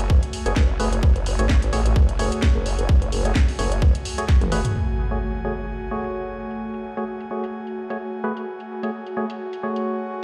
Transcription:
Already playing: F#1 A3 F#4 G#5
0.10 kick
0.23 closed hi-hat
0.33 open hi-hat
0.46 F#1 A3 F#4 G#4 C#5, closed hi-hat
0.56 F#1, kick, snare
0.80 F#1 A3 F#4 G#4 B4, open hi-hat
0.93 closed hi-hat
1.03 F#1, kick
1.16 closed hi-hat
1.26 open hi-hat
1.39 G#1 A3 F#4 G#4 C#5, closed hi-hat
1.49 kick, snare
1.62 closed hi-hat
1.73 A1 A3 F#4 G#4 C#5, open hi-hat
1.86 closed hi-hat
1.96 F#1, kick
2.09 closed hi-hat
2.19 A3 F#4 G#4 C#5, open hi-hat
2.32 closed hi-hat
2.42 kick, snare
2.55 F#1
2.66 open hi-hat
2.79 F#1, closed hi-hat
2.89 F#1, kick
3.02 closed hi-hat
3.12 F#1, open hi-hat
3.25 A3 F#4 G#4 C#5, closed hi-hat
3.35 kick, snare
3.48 open hi-hat
3.59 F#1 A3 F#4 G#4 C#5, open hi-hat
3.72 closed hi-hat
3.82 kick
3.95 closed hi-hat
4.05 open hi-hat
4.18 A3 F#4 G#4 C#5, closed hi-hat
4.29 kick, snare
4.41 F#1, closed hi-hat, high tom
4.52 A3 F#4 G#4 B4, open hi-hat
4.65 closed hi-hat, mid tom
4.75 F#4, crash, impact
4.88 closed hi-hat
5.11 A3 F#4 G#4 C#5, closed hi-hat
5.34 closed hi-hat
5.45 A3 F#4 G#4 C#5
5.58 closed hi-hat
5.81 closed hi-hat
5.91 A3 F#4 G#4 C#5
6.04 closed hi-hat
6.51 closed hi-hat
6.74 closed hi-hat
6.97 A3 F#4 G#4 C#5, closed hi-hat
7.20 closed hi-hat
7.31 A3 F#4 G#4 C#5
7.44 closed hi-hat
7.67 closed hi-hat
7.90 A3 F#4 G#4 C#5, closed hi-hat
8.24 A3 F#4 G#4 B4
8.37 closed hi-hat
8.60 closed hi-hat
8.83 A3 F#4 G#4 C#5, closed hi-hat
9.07 closed hi-hat
9.17 A3 F#4 G#4 C#5
9.30 closed hi-hat
9.53 closed hi-hat
9.63 A3 F#4 G#4 C#5
9.76 closed hi-hat

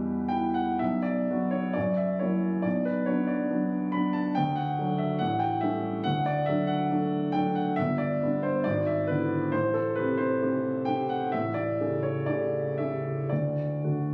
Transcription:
Already playing: E2 B2 G3 G4 B4 E5
0.28 E4 G5
0.54 F#5
0.79 B1 E5
1.02 D5
1.30 F#3 B3 F#4
1.51 C#5
1.73 F#2 D5
1.97 E5
2.19 F#3 A#3 E4 C#5
2.62 B1 D5
2.85 B4
3.06 F#3 B3 D4 C#5
3.27 D5
3.50 F#3 B3 D4
3.92 F#3 B3 D4 B5
4.13 A5
4.35 D2 G5
4.55 F#5
4.79 F#3 A3 D4
4.98 E5
5.19 A1 F#5
5.39 G5
5.61 G3 A3 C#4 E5
6.04 D2 F#5
6.26 D5
6.46 F#3 A3 D4 E5
6.67 F#5
6.91 F#3 A3 D4
7.32 F#3 A3 D4 G5
7.55 F#5
7.76 G1 E5
7.98 D5
8.23 G3 B3 D4
8.43 C5
8.64 G#1 D5
8.86 E5
9.07 D3 B3 E4 B4
9.52 A1 C5
9.73 A4
9.96 C3 A3 G4 B4
10.17 C5
10.42 C3 A3 G4
10.85 C3 A3 G4 G5
11.09 F#5
11.32 A1 E5
11.54 D5
11.80 C#3 A3 G4
12.03 C#5
12.26 C#3 A3 G4 D5
12.78 C#3 A3 G4 E5
13.29 D2 D5
13.84 D3 A3 F#4

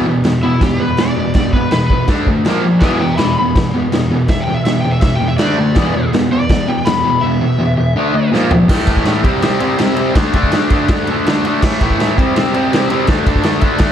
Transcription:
0.06 E2 B2
0.24 E2 B2, snare, crash
0.43 E2 B2 E4
0.61 E2 B2 G4, kick, snare, crash
0.80 E2 B2 B4
0.97 E2 B2 D5, snare, crash
1.17 E2 B2
1.34 E2 B2 D5, kick, snare, crash
1.53 E2 B2 B4, kick
1.71 E2 B2 B4, snare, crash
1.90 E2 B2, kick
2.08 D3 A3 D4, kick, snare, crash
2.27 D3 A3, kick
2.45 A#2 F3 A#3, snare, crash
2.63 A#2 F3
2.80 E2 B2 E3 G#4 E5, kick, snare, crash
2.98 E2 B2 E5 G5
3.17 E2 B2 G#5 B5, snare, crash
3.37 E2 B2 B5
3.56 E2 B2, kick, snare, crash
3.74 E2 B2
3.92 E2 B2, snare, crash
4.11 E2 B2
4.28 E2 B2 E5, kick, snare, crash
4.40 G5
4.48 E2 B2
4.54 E5
4.65 E2 B2 E5, snare, crash
4.81 E2 B2 G5
4.91 E5
5.01 E2 B2 E5, kick, snare, crash
5.15 G5
5.20 E2 B2
5.28 E5
5.38 D3 A3 D4 D5, snare, crash
5.58 D3 A3
5.75 E2 B2 E3, kick, snare, crash
5.94 E2 B2
6.12 E2 B2, snare, crash
6.31 E2 B2 D5
6.49 E2 B2, kick, snare, crash
6.67 E2 B2 G5
6.85 E2 B2 B5, snare, crash
7.04 E2 B2
7.21 E2 B2 E5
7.41 E2 B2
7.59 E2 B2
7.77 E2 B2
7.96 D3 A3 D4
8.14 D3 A3
8.32 A#2 F3 A#3, snare
8.50 A#2 F3, floor tom
8.69 A2 E3 A3, kick, snare, crash
8.87 A2 E3 A3, kick, ride
8.97 kick
9.05 A2 E3 A3, snare, ride
9.23 C3 G3 C4, kick, ride
9.42 C3 G3 C4, snare, ride
9.59 C3 G3 C4, ride
9.77 C3 G3 C4, snare, ride
9.96 C3 G3 C4, ride
10.14 D3 A3 D4, kick, snare, ride
10.33 D3 A3 D4, kick, ride
10.43 kick
10.52 D3 A3 D4, snare, ride
10.70 D3 A3 D4, kick, ride
10.88 D3 A3 D4, kick, snare, ride
11.07 D3 A3 D4, ride
11.25 D3 A3 D4, snare, ride
11.44 D3 A3 D4, ride
11.62 A2 E3 A3, kick, snare, crash
11.81 A2 E3 A3, kick, ride
11.90 kick
11.99 A2 E3 A3, snare, ride
12.17 C3 G3 C4, kick, ride
12.36 C3 G3 C4, snare, ride
12.52 C3 G3 C4, ride
12.72 C3 G3 C4, snare, ride
12.89 C3 G3 C4, ride
13.07 D3 A3 D4, kick, snare, ride
13.25 D3 A3 D4, kick, ride
13.35 kick
13.42 D3 A3 D4, snare, ride
13.60 D3 A3 D4, kick, ride
13.77 D3 A3 D4, kick, snare, ride

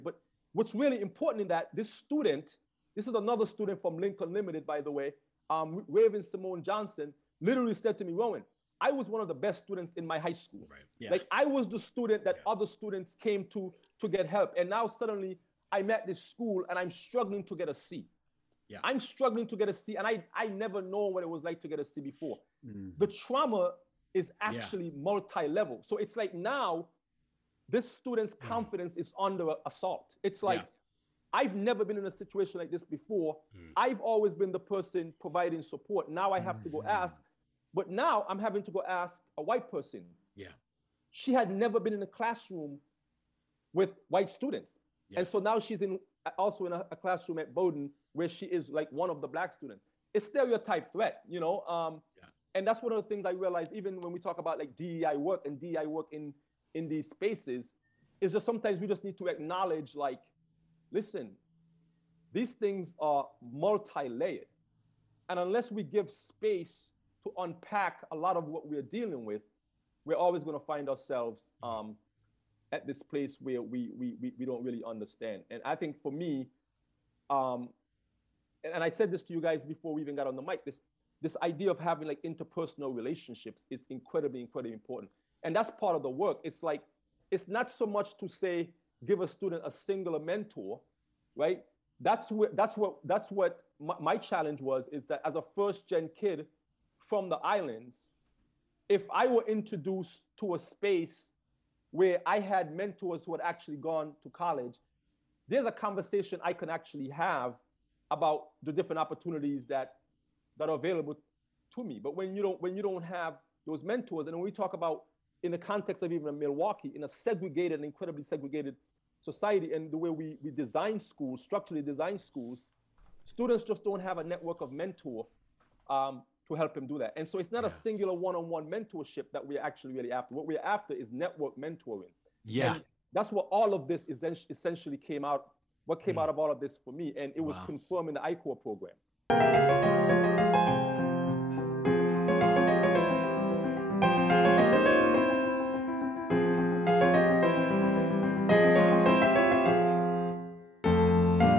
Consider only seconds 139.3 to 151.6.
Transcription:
Already playing: C3 E3 A#3 G#4 A#4 F5 G5
139.30 C4
139.40 G4 E5
139.54 C#3 G#4 F5
139.69 F4 C#5
139.82 F3 G#3 F4 G4 D#5
140.09 F3 G#3 F4 C#5
140.24 G4 D#5
140.38 F3 G#3 F4 G#4 F5
140.54 C5 G#5
140.67 C3 C5 G5
140.98 F3 C4 F4
141.27 C3
141.57 E3 C4 G4
141.85 F3 C4 G#4
142.00 C4
142.14 F4
142.28 G#3 F4 C#5
142.41 F3 G#4 F5
142.56 C4 F4 C#5
142.68 F4 G4 D#5
142.83 G#3 F4 C#5
142.95 E3 E4 C5
143.10 C4
143.23 G4
143.37 G3
143.50 E3
143.64 C4
143.77 G4
143.90 G3
144.02 F3 C5 G5
144.17 C4
144.30 F4 G#4 F5
144.45 G#3 F4 C#5
144.58 A#3 G4 D#5
144.73 C#4 D#4 C5
144.86 F4 C#5
145.00 A#3
145.14 C4 E4 C5
145.30 C4
145.45 E4
145.60 C4
145.74 C4
145.88 E4
146.01 C4
146.16 E4
146.30 F3 C4 G#4
146.46 C4
146.58 C4
146.72 C4
146.87 F3 G#4 F5
147.01 C4 F4 C#5
147.14 C4 G4 D#5
147.29 C4
147.43 E3 E4 C5
147.57 C4
147.70 G3
147.83 C4
147.96 E3
148.10 G3
148.23 C4
148.37 G3
148.49 F3 G#4 D#5
148.64 C4
148.76 G#3 F4 C#5
148.92 C4
149.06 C4 E4 C5
149.22 C4 G4 E5
149.36 E4 F4 C#5
149.51 C4 G4 E5
149.66 F3 C4 F4 G#4 F5
150.84 F2 A3 C4 A4
151.40 A#2 G3 A#3 D4 F5

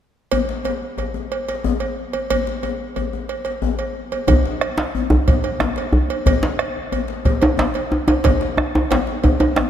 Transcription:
0.32 cowbell, djembe bass
0.49 djembe slap
0.65 cowbell, djembe tone
0.98 cowbell, djembe slap, djembe bass
1.14 djembe slap, djembe tone
1.31 cowbell, djembe slap
1.49 cowbell, djembe slap
1.64 djembe tone, djembe bass
1.80 cowbell, djembe slap
1.99 djembe slap
2.13 cowbell, djembe tone
2.30 cowbell, djembe bass
2.47 djembe slap
2.63 cowbell, djembe tone
2.96 cowbell, djembe slap, djembe bass
3.13 djembe slap, djembe tone
3.29 cowbell, djembe slap
3.45 cowbell, djembe slap
3.62 djembe tone, djembe bass
3.79 cowbell, djembe slap
3.95 djembe slap
4.12 cowbell, djembe tone
4.28 bombo low, cowbell, djembe tone, djembe bass
4.45 djembe slap
4.61 bombo rim, cowbell
4.78 djembe slap
4.95 djembe bass
5.10 djembe slap, djembe bass
5.28 bombo rim, bombo low, cowbell, djembe tone
5.44 cowbell, djembe slap
5.60 bombo rim, djembe slap, djembe bass
5.76 cowbell, djembe slap
5.93 djembe bass
6.10 cowbell
6.26 bombo low, cowbell, djembe tone, djembe bass
6.43 bombo rim, djembe slap
6.59 bombo rim, cowbell
6.92 cowbell, djembe bass
7.08 djembe slap
7.25 bombo rim, bombo low, cowbell, djembe tone
7.42 cowbell, djembe slap, djembe tone
7.57 bombo rim, djembe slap, djembe bass
7.74 cowbell, djembe slap
7.92 djembe tone
8.08 cowbell, djembe tone
8.24 bombo low, cowbell, djembe slap, djembe tone, djembe bass
8.41 bombo rim, djembe slap
8.57 bombo rim, djembe tone
8.75 djembe tone
8.91 cowbell, djembe slap, djembe bass
9.07 djembe slap
9.23 bombo rim, bombo low, cowbell, djembe tone
9.40 cowbell, djembe slap, djembe tone
9.56 bombo rim, djembe slap, djembe bass

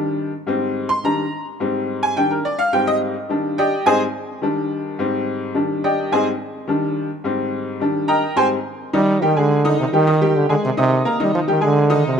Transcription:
Already playing: D#3 G3 D4
0.47 G#2 G3 C4
0.89 C6
1.04 D#3 G3 D4 A#5
1.60 G#2 G3 C4
2.03 G#5
2.17 D#3 G3 D4 G5
2.31 A#4
2.45 D5
2.59 F5
2.73 G#2 G3 C4 G5
2.87 D#5
3.29 D#3 G3 D4
3.58 G4 D5 D#5 G5
3.86 G#2 G3 C4 G#4 C5 D#5 G#5
4.42 D#3 G3 D4
4.99 G#2 G3 C4
5.54 D#3 G3 D4
5.84 G4 D5 D#5 G5
6.12 G#2 G3 C4 G#4 C5 D#5 G#5
6.67 D#3 G3 D4
7.24 G#2 G3 C4
7.80 D#3 G3 D4
8.08 A#4 D#5 G5 A#5
8.36 G#2 G3 C4 C5 G5 G#5 C6
8.93 D#3 G3 D#4 D#5
9.22 D#3 G3 G4 G5
9.36 D3 G#3 G#4 G#5
9.64 D#3 D#4 D#5
9.80 C3
9.93 D#3 G3 G4 G5
10.07 D#3 D#4 D#5
10.21 G3 G4 G5
10.36 D3
10.49 D3 G#3 G#4 G#5
10.65 C3
10.77 C3 D#4 D#5 D#6
11.05 A#3 A#4 A#5
11.20 D#3 G3 D#4 D#5
11.35 F3
11.48 D#3 G3 G4 G5
11.61 D3 G#3 G#4 G#5
11.90 D#3 D#4 D#5
12.07 C3

